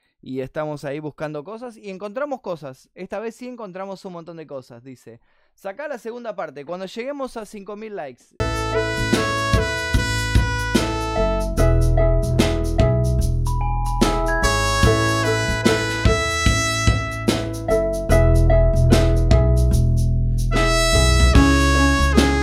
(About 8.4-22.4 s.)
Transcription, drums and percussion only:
8.56 shaker medium
8.97 shaker soft
9.13 snare medium
9.13 shaker medium
9.37 shaker soft
9.53 kick medium
9.53 shaker soft
9.77 shaker soft
9.93 kick medium
9.93 shaker medium
10.18 shaker soft
10.35 kick medium
10.35 shaker medium
10.59 shaker soft
10.75 snare medium
10.75 shaker medium
11.01 shaker soft
11.41 shaker soft
11.57 shaker medium
11.82 shaker medium
12.23 shaker soft
12.39 snare medium
12.39 shaker medium
12.65 shaker soft
12.80 kick medium
13.05 shaker soft
13.22 shaker medium
13.46 shaker soft
13.86 shaker soft
14.01 snare loud
14.01 shaker medium
14.27 shaker medium
14.43 shaker soft
14.67 shaker soft
14.82 kick loud
14.82 shaker medium
15.08 shaker medium
15.25 shaker soft
15.50 shaker soft
15.65 snare loud
15.65 shaker medium
15.89 snare soft
15.89 shaker soft
16.05 kick medium
16.31 shaker soft
16.46 kick medium
16.46 shaker medium
16.71 shaker soft
16.87 kick medium
17.12 shaker soft
17.28 snare loud
17.28 shaker medium
17.54 shaker medium
17.71 shaker soft
17.94 shaker soft
18.11 shaker medium
18.35 shaker medium
18.76 shaker soft
18.92 snare loud
18.92 shaker medium
19.16 shaker soft
19.31 kick loud
19.57 shaker medium
19.73 shaker medium
19.98 shaker medium
20.39 shaker medium
20.55 snare medium
20.95 mid tom medium
21.20 floor tom medium
21.35 kick loud
21.35 crash medium
21.60 shaker medium
22.02 shaker soft
22.17 snare loud
22.17 shaker medium

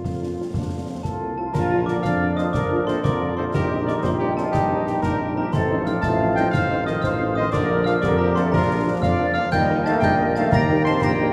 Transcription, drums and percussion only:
0.04 concert bass drum medium
0.04 snare medium
0.54 concert bass drum medium
0.54 snare medium
1.05 concert bass drum medium
1.05 snare medium
1.55 concert bass drum medium
1.55 snare medium
1.55 crash medium
1.88 snare medium
2.05 concert bass drum medium
2.05 snare medium
2.38 snare medium
2.54 concert bass drum medium
2.54 snare medium
2.88 snare medium
3.04 concert bass drum medium
3.04 snare medium
3.54 concert bass drum medium
3.54 snare medium
3.54 crash soft
3.88 snare medium
4.04 concert bass drum medium
4.04 snare medium
4.38 snare medium
4.54 concert bass drum medium
4.54 snare medium
4.87 snare medium
5.03 concert bass drum medium
5.03 snare medium
5.53 concert bass drum loud
5.53 snare medium
5.53 crash soft
5.86 snare medium
6.03 concert bass drum medium
6.03 snare medium
6.37 snare medium
6.54 concert bass drum medium
6.54 snare medium
6.87 snare medium
7.04 concert bass drum medium
7.04 snare medium
7.53 concert bass drum medium
7.53 snare medium
7.53 crash soft
7.86 snare medium
8.03 concert bass drum medium
8.03 snare medium
8.36 snare medium
8.53 concert bass drum medium
8.53 snare medium
9.03 concert bass drum medium
9.03 snare medium
9.52 concert bass drum loud
9.52 snare medium
9.52 crash medium
9.86 snare medium
10.02 concert bass drum medium
10.02 snare medium
10.35 snare medium
10.52 concert bass drum loud
10.52 snare medium
10.86 snare medium
11.02 concert bass drum medium
11.02 snare medium

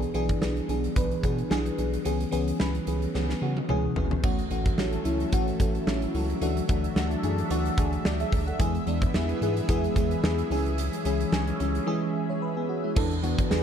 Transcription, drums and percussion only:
0.02 closed hi-hat soft
0.14 closed hi-hat medium
0.29 kick medium
0.29 closed hi-hat soft
0.42 snare medium
0.57 closed hi-hat soft
0.69 closed hi-hat medium
0.84 closed hi-hat soft
0.96 kick medium
0.96 closed hi-hat medium
1.11 closed hi-hat soft
1.23 kick medium
1.23 closed hi-hat medium
1.38 closed hi-hat soft
1.51 snare loud
1.66 closed hi-hat medium
1.78 closed hi-hat medium
1.93 closed hi-hat soft
2.05 closed hi-hat medium
2.20 closed hi-hat soft
2.32 closed hi-hat medium
2.48 closed hi-hat soft
2.60 snare loud
2.75 closed hi-hat soft
2.87 closed hi-hat medium
3.02 closed hi-hat soft
3.14 snare soft
3.29 snare medium
3.57 high tom medium
3.69 mid tom medium
3.96 floor tom medium
4.11 floor tom medium
4.24 kick loud
4.24 crash medium
4.39 closed hi-hat soft
4.51 closed hi-hat medium
4.66 kick medium
4.66 closed hi-hat soft
4.78 snare medium
4.93 closed hi-hat soft
5.05 closed hi-hat medium
5.20 closed hi-hat soft
5.32 kick medium
5.32 closed hi-hat medium
5.48 closed hi-hat soft
5.60 kick medium
5.60 closed hi-hat medium
5.75 closed hi-hat soft
5.87 snare loud
6.02 closed hi-hat medium
6.15 open hi-hat medium
6.30 closed hi-hat soft
6.42 closed hi-hat medium
6.57 closed hi-hat soft
6.69 kick medium
6.69 closed hi-hat medium
6.84 closed hi-hat soft
6.96 snare loud
7.11 closed hi-hat soft
7.23 closed hi-hat medium
7.38 closed hi-hat soft
7.51 closed hi-hat medium
7.66 closed hi-hat soft
7.78 kick medium
7.78 closed hi-hat medium
7.93 closed hi-hat soft
8.05 snare loud
8.20 closed hi-hat medium
8.32 kick medium
8.32 open hi-hat medium
8.48 closed hi-hat medium
8.60 kick loud
8.60 closed hi-hat loud
8.75 closed hi-hat soft
8.87 closed hi-hat medium
9.02 kick medium
9.02 closed hi-hat soft
9.14 snare loud
9.29 closed hi-hat soft
9.42 closed hi-hat medium
9.57 closed hi-hat medium
9.69 kick loud
9.69 closed hi-hat medium
9.84 closed hi-hat soft
9.96 kick medium
9.96 closed hi-hat medium
10.11 closed hi-hat soft
10.24 snare loud
10.38 closed hi-hat medium
10.51 open hi-hat medium
10.66 closed hi-hat soft
10.78 closed hi-hat loud
10.93 closed hi-hat medium
11.05 closed hi-hat medium
11.20 closed hi-hat soft
11.33 snare loud
11.47 closed hi-hat soft
11.60 closed hi-hat medium
11.75 closed hi-hat medium
12.96 kick loud
12.96 crash loud
13.11 closed hi-hat soft
13.23 closed hi-hat medium
13.38 kick medium
13.38 closed hi-hat medium
13.51 snare loud

